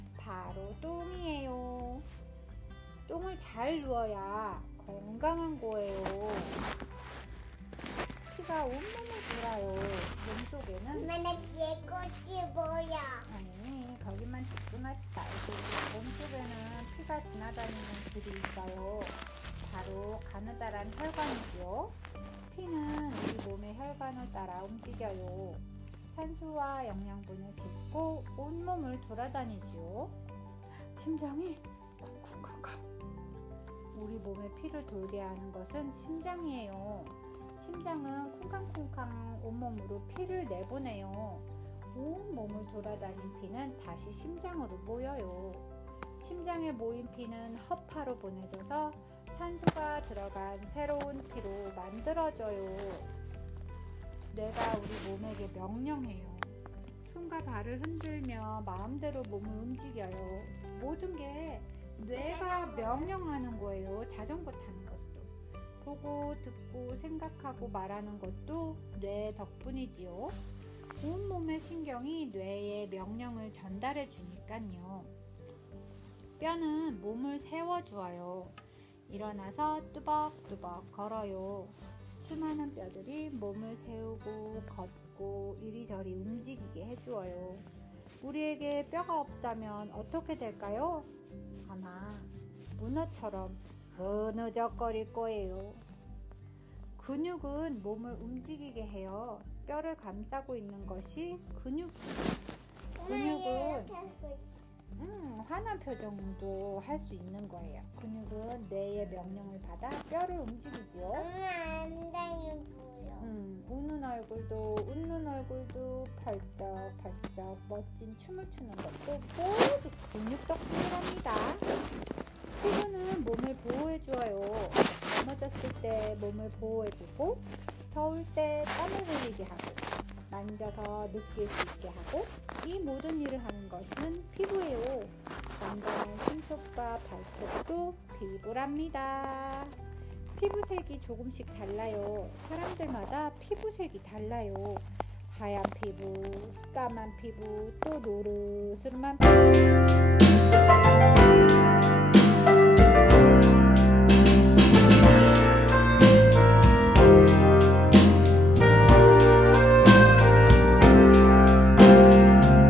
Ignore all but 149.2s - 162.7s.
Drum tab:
CC |------------|------------|------------|x-----------|
HH |x-x-x-x-x-x-|x-x-x-x-x-x-|x-x-x-------|--x-x-x-x-x-|
SD |------o-----|------o-----|------oo-ooo|------o-----|
BD |o-----------|o---------o-|o-----------|o---------o-|

CC |------------|------------|------------|
HH |x-x-x-x-x-x-|x-x-x-x-x-x-|x-x-x-x-x-x-|
SD |------o-----|------o-----|------o-----|
BD |o-----------|o---------o-|o-----------|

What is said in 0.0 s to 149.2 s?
바로 똥이에요. 똥을 잘 누워야 건강한 거예요. 피가 온몸을 돌아요. 몸속에는 엄마는 얘꽃이 뭐야? 아니 거기만 집중하지 말고 몸속에는 피가 지나다니는 길이 있어요. 바로 가느다란 혈관이죠. 피는 우리 몸의 혈관을 따라 움직여요. 산소와 영양분을 싣고 온몸을 돌아다니지요. 심장이 쿵쿵쾅쾅. 우리 몸에 피를 돌게 하는 것은 심장이에요. 심장은 쿵쾅쿵쾅 온몸으로 피를 내보내요. 온 몸을 돌아다닌 피는 다시 심장으로 모여요. 심장에 모인 피는 허파로 보내져서 산소가 들어간 새로운 피로 만들어져요. 뇌가 우리 몸에게 명령해요. 손과 발을 흔들며 마음대로 몸을 움직여요. 모든 게 뇌가 명령하는 거예요. 자전거 타는 것도. 보고 듣고 생각하고 말하는 것도 뇌 덕분이지요. 온몸의 신경이 뇌에 명령을 전달해 주니까요. 뼈는 몸을 세워주어요. 일어나서 뚜벅뚜벅 걸어요. 수많은 뼈들이 몸을 세우고 걷고 이리저리 움직이게 해주어요. 우리에게 뼈가 없다면 어떻게 될까요? 아마 문어처럼 흐느적거릴 거예요. 근육은 몸을 움직이게 해요. 뼈를 감싸고 있는 것이 근육. 근육은. 음, 화난 표정도 할수 있는 거예요. 근육은 뇌의 명령을 받아 뼈를 움직이지요. 보여. 음, 우는 얼굴도 웃는 얼굴도 펄쩍펄쩍 멋진 춤을 추는 것도 모두 근육 덕분이랍니다. 몸을 보호해줘요. 넘어졌을 때 몸을 보호해주고 더울 때 땀을 흘리게 하고 만져서 느낄 수 있게 하고 이 모든 일을 하는 것은 피부예요. 건강한 손톱과 발톱도 피부랍니다. 피부색이 조금씩 달라요. 사람들마다 피부색이 달라요. 하얀 피부, 까만 피부, 또 노르스름한